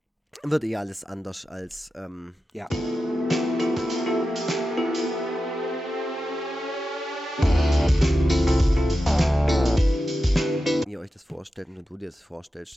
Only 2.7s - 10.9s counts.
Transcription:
Already playing: riser
2.71 ambient pad F3 B3 G4 A4 E5, tine electric piano B3 E4 F4 A4, kick, closed hi-hat
3.30 tine electric piano B3 E4 F4 G4, snare, closed hi-hat
3.60 tine electric piano B3 E4 F4 A4, closed hi-hat
3.76 tine electric piano B3 E4 F4 A4, kick, closed hi-hat
3.90 closed hi-hat
4.06 tine electric piano B3 E4 F4 A4
4.36 closed hi-hat
4.48 snare, closed hi-hat
4.77 tine electric piano B3 E4 F4 A4
4.94 closed hi-hat
7.42 analog synth bass D2, ambient pad D3 F3 C4, tine electric piano C4 E4 F4 A4, kick, closed hi-hat, crash, sub drop
7.72 closed hi-hat
7.88 fingered electric bass D2, kick, closed hi-hat
8.01 tine electric piano C4 E4 F4 G4, snare, closed hi-hat
8.30 tine electric piano C4 E4 F4 A4, closed hi-hat, tambourine
8.35 closed hi-hat
8.40 closed hi-hat
8.44 tine electric piano C4 E4 F4 A4, closed hi-hat
8.47 fingered electric bass C2, closed hi-hat
8.52 closed hi-hat
8.54 closed hi-hat
8.58 closed hi-hat
8.60 kick, closed hi-hat
8.77 tine electric piano C4 E4 F4 A4
8.90 closed hi-hat
9.06 analog synth bass D2, closed hi-hat
9.18 snare, closed hi-hat
9.48 tine electric piano C4 E4 F4 A4, tambourine
9.65 closed hi-hat
9.77 ambient pad B3 E4, tine electric piano D4 E4 G4 B4, kick, closed hi-hat
10.08 closed hi-hat
10.23 kick, closed hi-hat
10.36 tine electric piano D4 E4 G4 B4, snare, closed hi-hat
10.66 tine electric piano D4 E4 G4 B4, closed hi-hat, tambourine
10.82 closed hi-hat

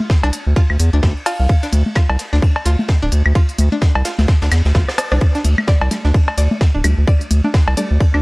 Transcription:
0.00 high conga
0.10 kick, snare, ride
0.23 analog synth bass C2, synth pluck D4, cowbell
0.33 open hi-hat, ride
0.47 analog synth bass D2
0.56 synth pluck F4, kick, ride
0.70 analog synth bass D2, high woodblock
0.79 analog synth bass E2, open hi-hat, ride
0.93 analog synth bass D2, synth pluck D4
1.03 analog synth bass D2, kick, snare, ride
1.17 ride
1.26 synth pluck F4, synth bell F5, open hi-hat, cowbell
1.40 analog synth bass C2, synth bell F5, ride
1.49 kick, ride
1.63 synth pluck D4, snare, open hi-hat
1.73 analog synth bass D2, open hi-hat, ride, high conga
1.86 high conga
1.95 synth pluck F4, kick, snare, ride, high woodblock
2.09 analog synth bass C2, cowbell
2.19 snare, open hi-hat, ride
2.33 analog synth bass D2, synth pluck D4, snare
2.42 kick, ride
2.56 cowbell
2.65 analog synth bass D2, synth pluck F4, snare, open hi-hat, ride
2.79 ride, high conga
2.88 kick, snare, ride
3.02 analog synth bass D1, synth pluck D4
3.12 analog synth bass D2, open hi-hat, ride
3.26 analog synth bass D2, high woodblock
3.35 synth pluck F4, kick, ride
3.49 open hi-hat
3.59 analog synth bass D2, open hi-hat, ride, high conga
3.72 synth pluck D4, high conga
3.82 kick, snare, ride
3.95 analog synth bass C2, cowbell
4.05 synth pluck F4, snare, open hi-hat, ride
4.19 analog synth bass D2, snare, ride, high conga
4.28 kick, snare, ride
4.41 analog synth bass D2, synth pluck D4, snare, ride
4.52 analog synth bass E2, snare, open hi-hat, ride, high woodblock
4.65 analog synth bass D2, snare, ride
4.75 analog synth bass D2, synth pluck F4, kick, snare, ride
4.89 cross-stick, snare, ride
4.98 cross-stick, open hi-hat, cowbell
5.12 analog synth bass C2, synth pluck D4, cross-stick, ride
5.21 kick, ride
5.35 synth pluck D4, snare, open hi-hat
5.45 analog synth bass D2, open hi-hat, ride, high conga
5.58 high conga, high woodblock
5.67 synth pluck D5, kick, snare, ride
5.81 analog synth bass C2, cowbell
5.91 synth stab G3 A3 D4, snare, open hi-hat, ride
6.04 analog synth bass D2, synth pluck D4, snare
6.14 kick, ride
6.28 cowbell
6.38 analog synth bass D2, synth pluck D5, snare, open hi-hat, ride
6.51 ride, high conga
6.61 kick, snare, ride
6.74 analog synth bass D1, synth pluck D4
6.84 analog synth bass D2, synth stab G3 A3 D4, open hi-hat, ride, high woodblock
6.98 analog synth bass D2
7.07 synth pluck D5, kick, ride
7.21 open hi-hat
7.31 analog synth bass D2, open hi-hat, ride, high conga
7.44 synth pluck D4, high conga
7.54 kick, snare, ride
7.68 analog synth bass C2, cowbell
7.77 synth stab G3 A3 D4, synth pluck D5, open hi-hat, ride
7.91 analog synth bass D2
8.00 kick, ride
8.14 analog synth bass D2, synth pluck D4, high woodblock

